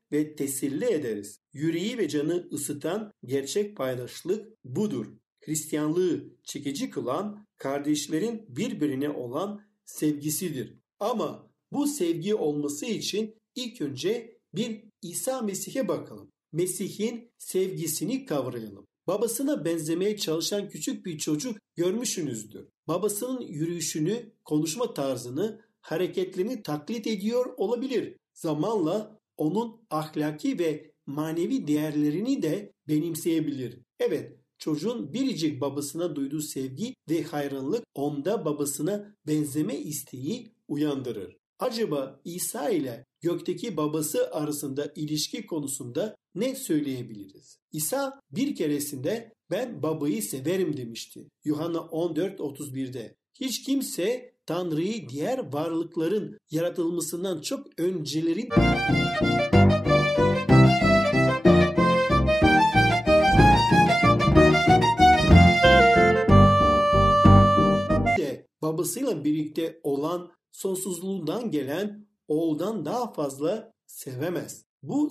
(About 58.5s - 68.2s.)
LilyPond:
<<
  \new Staff \with { instrumentName = "Bandoneon" } { \time 3/4 \key bes \major \tempo 4 = 187 f''8 g''8 f''8. ees''16 f''8 d''8 | f''8 ees''8 d''4 b'8 c''8 | e''8 f''8 e''8. d''16 e''8 c''8 | ees''32 d''32 ees''16 d''8 c''4 d''8 ees''8 |
g''8 a''8 g''8 f''8 ees''8 g''8 | aes''8 bes''8 aes''8 f''8 d''8 d''8 | ees''8 f''8 ges''8 bes''8 ges''8 ees''8 | f''2~ f''8 c''8 |
\key g \minor d''2.~ | d''2 ees''8 f''8 | }
  \new Staff \with { instrumentName = "Violin section" } { \time 3/4 \key bes \major f''8 g''8 f''8. ees''16 f''8 d''8 | f''8 ees''8 d''4 b'8 c''8 | e''8 f''8 e''8. d''16 e''8 c''8 | ees''32 d''32 ees''16 d''8 c''4 d''8 ees''8 |
g''8 a''8 g''8 f''8 ees''8 g''8 | aes''8 bes''8 aes''8 f''8 d''8 d''8 | ees''8 f''8 ges''8 bes''8 ges''8 ees''8 | f''2~ f''8 r8 |
\key g \minor r2. | r2. | }
  \new Staff \with { instrumentName = "Clarinet" } { \time 3/4 \key bes \major r2. | r2. | r2. | r2. |
r2. | r2. | r2. | r4 c''8 bes'8 a'4 |
\key g \minor r2. | r2. | }
  \new Staff \with { instrumentName = "Grand piano" } { \clef bass \time 3/4 \key bes \major <bes,, bes, d bes c' f'>8 r8 <f,, f, d bes c' f'>8 r8 <bes,, bes, d bes c' f'>8 r8 | <g,, g, d g b f'>8 r8 <d, d g b f'>8 r8 <g,, g, d g b f'>8 r8 | <c, c e g c' g'>8 r8 <g,, g, e g c' g'>8 r8 <c, c e g c' g'>8 r8 | <f, d f bes f'>8 r8 <f, c f a f'>8 r8 <c, c f a f'>8 r8 |
<ees, ees g bes g'>8 r8 <bes,, bes, ees g bes g'>8 r8 <ees, ees g bes g'>8 r32 g,,32 aes,,32 a,,32 | <bes,, bes, d aes bes f'>8 r8 <f,, f, d aes bes f'>8 r8 <bes,, bes, d aes bes f'>8 r32 c,32 des,32 d,32 | <ees, ees ges bes ges'>8 r8 <bes,, bes, ees ges bes ges'>8 r8 <ees, ees ges bes ges'>8 r32 d,32 ees,32 e,32 | <f, c f g a f'>8 r8 <c, c g a f'>8 r8 <f, c f g a f'>8 r8 |
\key g \minor <g,, g, d g bes g'>8 r8 <d, d g bes g'>8 r8 <g,, g, d g bes g'>8 r8 | <g,, g, ees g bes g'>8 r8 <g,, g, ees g bes g'>8 r8 <g,, g, ees g bes g'>8 r8 | }
  \new Staff \with { instrumentName = "Upright bass" } { \clef bass \time 3/4 \key bes \major bes,,16. r8 r32 f,,16. r8 r32 bes,,16. r8 r32 | g,,16. r8 r32 d,16. r8 r32 g,,16. r8 r32 | c,16. r8 r32 g,,16. r8 r32 c,16. r8 r32 | f,16. r8 r32 f,16. r8 r32 c,16. r8 r32 |
ees,16. r8 r32 bes,,16. r8 r32 ees,16. r16 g,,32 aes,,32 a,,32 | bes,,16. r8 r32 f,,16. r8 r32 bes,,16. r16 c,32 des,32 d,32 | ees,16. r8 r32 bes,,16. r8 r32 ees,16. r16 d,32 ees,32 e,32 | f,16. r8 r32 c,16. r8 r32 f,16. r8 r32 |
\key g \minor g,,16. r8 r32 d,16. r8 r32 g,,16. r8 r32 | g,,16. r8 r32 g,,16. r8 r32 g,,16. r8 r32 | }
>>